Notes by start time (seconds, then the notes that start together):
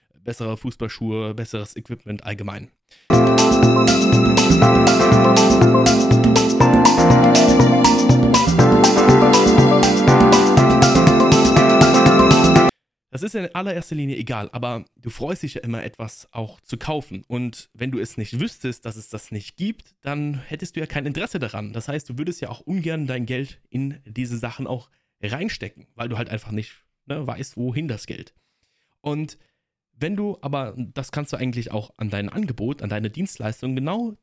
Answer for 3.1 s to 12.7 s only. Already playing: F3 G3 A3 C4 F4 G4 E6
3.13 F4, mid tom, high conga, cabasa
3.27 C5, muted conga
3.38 A4, open hi-hat, cabasa
3.51 high conga, cabasa
3.63 F4, mid tom, cabasa
3.76 C5
3.87 F5, open hi-hat, high conga, cabasa
4.01 cabasa
4.12 mid tom, cabasa
4.26 high conga
4.37 A4, open hi-hat, muted conga, cabasa
4.50 low conga, cabasa
4.61 A3 C4 F4 G4 E5, mid tom, cabasa
4.75 high conga
4.87 F5, open hi-hat, cabasa
4.99 A3 C4 F4 G4, muted conga, cabasa
5.12 F4, mid tom, high conga, cabasa
5.24 C5, muted conga
5.37 A4, open hi-hat, cabasa
5.50 high conga, cabasa
5.61 F4, mid tom, cabasa
5.74 C5
5.86 F5, open hi-hat, high conga, cabasa
6.00 cabasa
6.11 mid tom, cabasa
6.24 muted conga, high conga
6.35 A4, open hi-hat, muted conga, cabasa
6.49 cabasa
6.60 F3 A#3 C4 D4 F4 A#4 D5 A5, mid tom, cabasa
6.74 high conga
6.85 A#5, open hi-hat, cabasa
6.97 A#3 C4 D4 F4, muted conga, low conga, cabasa
7.10 A#4, mid tom, high conga, cabasa
7.23 F5, muted conga
7.35 E5, open hi-hat, cabasa
7.48 high conga, cabasa
7.59 A#4, mid tom, cabasa
7.72 F5
7.84 A#5, open hi-hat, high conga, cabasa
7.98 cabasa
8.09 mid tom, cabasa
8.23 high conga
8.34 B3 G4 B4 F5, open hi-hat, muted conga, cabasa
8.47 low conga, cabasa
8.58 G3 B3 D4 F4 G4 A4, mid tom, cabasa
8.72 high conga
8.83 G5, open hi-hat, cabasa
8.96 G3 B3 D4 F4 A4, muted conga, cabasa
9.08 G4, mid tom, high conga, cabasa
9.22 D5, muted conga
9.33 B4, open hi-hat, cabasa
9.46 high conga, cabasa
9.58 G4, mid tom, cabasa
9.71 D5
9.83 G5, open hi-hat, high conga, cabasa
9.97 cabasa
10.07 G3 B3 D4 F4 G4, mid tom, cabasa
10.20 muted conga, high conga
10.32 B4, open hi-hat, muted conga, cabasa
10.46 cabasa
10.57 F3 G3 A3 C4 F4 G4 E5 E6, closed hi-hat, mid tom, cabasa
10.70 closed hi-hat, high conga
10.82 F5, open hi-hat, mid tom, cabasa
10.94 A3 C4 F4 G4, closed hi-hat, muted conga, low conga, cabasa
11.07 F4, closed hi-hat, mid tom, high conga, cabasa
11.20 C5, closed hi-hat, muted conga
11.32 A4, open hi-hat, mid tom, cabasa
11.45 closed hi-hat, high conga, cabasa
11.56 A3 C4 F4 G4 E5, closed hi-hat, mid tom, cabasa
11.70 closed hi-hat
11.81 F5, open hi-hat, mid tom, high conga, cabasa
11.93 A3 C4 F4 G4, closed hi-hat, cabasa
12.06 F4, closed hi-hat, mid tom, cabasa
12.19 C5, closed hi-hat, high conga
12.31 A4, open hi-hat, mid tom, muted conga, cabasa
12.44 closed hi-hat, low conga, cabasa
12.55 A3 C4 F4 G4 E5, closed hi-hat, mid tom, cabasa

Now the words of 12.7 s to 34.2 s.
Das ist in allererster Linie egal, aber du freust dich ja immer etwas auch zu kaufen. Und wenn du es nicht wüsstest, dass es das nicht gibt, dann hättest du ja kein Interesse daran. Das heißt, du würdest ja auch ungern dein Geld in diese Sachen auch reinstecken, weil du halt einfach nicht ne, weißt, wohin das Geld. Und wenn du aber, das kannst du eigentlich auch an dein Angebot, an deine Dienstleistung genau